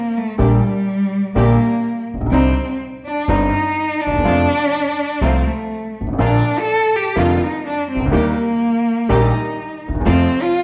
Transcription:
Already playing: cello A#3
0.17 cello A3
0.38 upright piano A#1 A#2 D3 G3 A#3 G4, upright bass A#1, cello G3, string section A#3 D4 G4
1.35 upright piano A#1 A#2 D3 G3 A#3 G4, upright bass A#1, string section A#3 D4 G4, cello A#3
2.14 upright bass A1, upright piano A1
2.21 upright piano A#1, upright bass A#1
2.26 upright bass B1, upright piano B1
2.31 upright bass C2, upright piano C2 C3 D3 G3 C4 D#4, cello C4, string section C4 D4 D#4
3.06 cello D4
3.28 upright bass G1, upright piano G1 G2 D3 G3 C4 D#4, string section C4 D4 D#4, cello D#4
4.01 cello D4
4.07 upright bass D2, upright piano D2
4.12 upright bass D#2, upright piano D#2
4.18 upright bass E2, upright piano E2
4.24 upright bass F2, upright piano F2 C3 F3 A3 F4, string section A3 C4 F4
5.21 upright bass C2, upright piano C2 C3 F3 A3 F4, string section A3 C4 F4, cello C4
5.47 cello A3
6.01 upright piano G1, upright bass G1
6.07 upright bass G#1, upright piano G#1
6.13 upright bass A1, upright piano A1
6.18 upright piano A#1 A#2 D3 F3 A#3 F4, upright bass A#1, string section A#3 D4 F4
6.23 cello D4
6.59 cello A4
6.96 cello G4
7.16 upright piano F1 F2 D3 F3 A#3 F4, upright bass F1, string section A#3 D4 F4
7.20 cello F4
7.44 cello D#4
7.67 cello D4
7.91 upright piano C2, cello C4
7.96 upright bass C2, upright piano C#2
8.02 upright bass C#2
8.06 upright piano D2, upright bass D2
8.11 upright piano D#2 D#3 G3 A#3 G4, upright bass D#2, string section A#3 D#4 G4, cello A#3
9.09 upright piano A#1 A#2 D#3 G3 A#3 G4, upright bass A#1, string section A#3 D#4 G4, cello D#4
9.88 upright piano D2, upright bass D2
9.95 upright piano D#2, upright bass D#2
10.00 upright piano E2, upright bass E2
10.06 upright piano F2 C3 F3 A3 F4, upright bass F2, string section A3 C4 F4, cello C4
10.42 cello F4

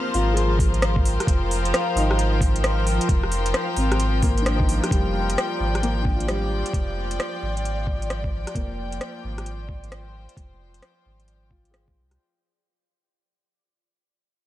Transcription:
Already playing: string section F3 F4 A#4 C5, upright piano G#3 A#3 C4 D4 D#4 G4, synth texture F5
0.14 sub bass G#1, upright piano F4, open hi-hat
0.34 upright piano G#4, closed hi-hat
0.59 kick, open hi-hat
0.74 closed hi-hat
0.82 cross-stick, closed hi-hat
0.96 kick
1.05 string section G5, open hi-hat
1.20 cross-stick, closed hi-hat
1.27 sub bass F1, kick, closed hi-hat
1.51 open hi-hat
1.65 closed hi-hat
1.74 cross-stick, closed hi-hat
1.95 sub bass G#1, upright piano D#4, open hi-hat
2.11 cross-stick
2.19 closed hi-hat
2.41 kick, open hi-hat
2.56 closed hi-hat
2.64 cross-stick, closed hi-hat
2.87 open hi-hat
3.01 closed hi-hat
3.09 sub bass F1, kick, closed hi-hat
3.23 cross-stick
3.32 open hi-hat
3.46 closed hi-hat
3.54 cross-stick, closed hi-hat
3.76 sub bass G#1, upright piano C4, open hi-hat
3.92 cross-stick, closed hi-hat
4.00 closed hi-hat
4.22 upright piano A#3, kick, open hi-hat
4.38 closed hi-hat
4.42 upright piano D4
4.46 cross-stick, closed hi-hat
4.56 upright piano D#4, kick
4.69 open hi-hat
4.84 cross-stick, closed hi-hat
4.91 sub bass F1, upright piano G3, synth texture D5, kick, closed hi-hat
5.30 closed hi-hat
5.38 cross-stick, closed hi-hat
5.50 string section D5
5.60 sub bass G#1
5.75 cross-stick, closed hi-hat
5.83 upright piano A#3, closed hi-hat
6.02 upright piano D4, kick
6.16 upright piano F4
6.20 closed hi-hat
6.27 upright piano G3, cross-stick, closed hi-hat
6.66 closed hi-hat
6.73 sub bass F1, kick, closed hi-hat
7.11 closed hi-hat
7.20 cross-stick, closed hi-hat
7.42 sub bass G#1
7.57 closed hi-hat
7.65 closed hi-hat
7.87 kick
8.02 closed hi-hat
8.10 cross-stick, closed hi-hat
8.24 kick
8.47 cross-stick, closed hi-hat
8.55 sub bass F1, upright piano A#3, kick, closed hi-hat
8.92 closed hi-hat
9.01 cross-stick, closed hi-hat
9.24 sub bass G#1
9.35 string section C5, cross-stick, closed hi-hat
9.46 closed hi-hat
9.69 kick
9.84 closed hi-hat
9.92 cross-stick, closed hi-hat
10.29 closed hi-hat
10.37 sub bass F1, kick, closed hi-hat
10.74 closed hi-hat
10.82 cross-stick, closed hi-hat
11.06 sub bass G#1
11.20 closed hi-hat
11.28 closed hi-hat
11.51 upright piano F4, kick
11.65 closed hi-hat
11.71 upright piano G#4, cross-stick, closed hi-hat
11.88 kick
11.96 sub bass C2
12.11 cross-stick, closed hi-hat

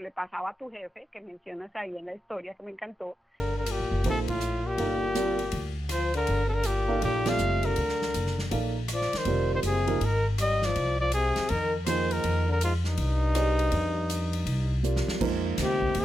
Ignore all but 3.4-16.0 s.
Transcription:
Already playing: upright bass G1, trombone D3, trumpet A#4
3.56 trombone D3, trumpet A#4
3.66 trombone A#2, hi-hat pedal, ride
3.71 trumpet G4
3.80 upright bass A1
3.91 upright bass F#1
4.04 upright bass A#1, trombone C3, upright piano F3 A#3 D#4 A4 C5, ride
4.10 trumpet A4
4.28 trombone A2, trumpet F4, kick, ride
4.41 hi-hat pedal
4.65 trombone A#2, trumpet G4
4.78 upright bass G1, upright piano A#3 D#4 A4 D5 F5, ride
5.15 upright piano G3 C4 F4 A#4 D5, hi-hat pedal, ride
5.39 ride
5.52 upright bass D2, ride
5.89 trombone F3, trumpet C5, cross-stick, hi-hat pedal, ride
6.14 trombone D3, trumpet A#4, ride
6.27 upright bass G1, ride
6.46 trombone C3, trumpet A4
6.52 trombone D3, trumpet A#4
6.63 trombone A#2, trumpet G4, hi-hat pedal, ride
6.88 upright piano A#3 D#4 A4 D5 F5
7.02 upright bass A#1, trombone A#2, trumpet G4, ride
7.26 upright piano G3 C4 F4 A4 D5, trombone A3, trumpet F5, snare, ride
7.38 upright bass F#1, hi-hat pedal
7.63 trombone D3, trumpet A#4, ride
7.76 upright bass D2, ride
7.89 snare
8.02 snare
8.14 upright bass F#1, hi-hat pedal, ride
8.27 snare
8.39 snare
8.51 upright bass A#1, upright piano A#3 D#4 A4 D5 F5, ride
8.88 trombone F3, cross-stick, hi-hat pedal, ride
8.94 trumpet D5
9.01 snare
9.13 trombone D#3, muted upright bass stroke, snare, ride
9.17 trumpet C5
9.25 upright bass F1, upright piano G3 C4 F4 A#4 D5, ride
9.54 trombone D#3, trumpet C5
9.63 upright bass F#1, trombone C3, trumpet G#4, hi-hat pedal, ride
9.87 upright piano F3 A#3 D#4 G#4 A#4, ride
10.01 upright bass G#1, trombone D#3, ride
10.05 trumpet A#4
10.38 trombone G3, trumpet D#5, cross-stick, hi-hat pedal, ride
10.62 trombone F3, trumpet D5, snare
10.76 upright bass C2, ride
11.00 trombone F3, trumpet D5
11.12 trombone C3, trumpet G#4, hi-hat pedal, ride
11.36 muted upright bass stroke, snare, ride
11.49 upright bass F2, trombone D#3, trumpet A#4, ride
11.86 trombone D#3, upright piano F3 A#3 D#4 G#4 C5, trumpet C5, cross-stick, hi-hat pedal, ride
12.11 trombone D#3, trumpet A#4, ride
12.24 upright bass F2, ride
12.48 trombone D3, trumpet A#4
12.61 trombone G#2, trumpet F4, hi-hat pedal, ride
12.84 trombone G2, trumpet D#4, snare
12.97 upright bass C2, ride
13.35 upright piano G4 G#4 C5 D5 D#5, cross-stick, hi-hat pedal, ride
13.59 ride
13.72 upright bass F2, ride
14.10 hi-hat pedal, ride
14.33 ride
14.46 upright bass C2, ride
14.83 upright piano G3 C4 F4 A#4 D5, hi-hat pedal
14.96 snare
15.08 muted upright bass stroke, snare
15.20 upright bass F2, upright piano F3 G#3 A#3 D#4 C5, kick, crash
15.58 upright bass D2, trombone C3, snare, hi-hat pedal, ride
15.64 trumpet G4
15.82 kick
15.95 upright bass D#2, trombone C3, ride
16.00 trumpet G#4

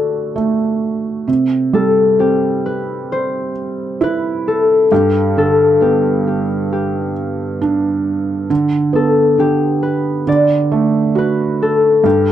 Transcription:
Already playing: felt piano D3 A3 F#4, harp A4 B4 D5 E5
0.36 felt piano A3
1.28 felt piano C3
1.73 felt piano G3, harp A4
2.19 felt piano C4, harp G4
2.66 harp B4
3.12 harp C5
4.01 felt piano E4, harp B4
4.48 harp A4
4.92 felt piano G2, harp G4
5.37 felt piano D3, harp A4
5.81 felt piano B3, harp G4
6.27 harp G4
6.73 harp G4
7.62 felt piano D4
8.50 felt piano D3
8.93 felt piano B3, harp A4
9.38 felt piano D3, harp G4
9.83 harp B4
10.27 felt piano D3, harp D5
10.72 felt piano A3
11.15 felt piano F#4, harp B4
11.62 harp A4
12.03 felt piano G2, harp G4

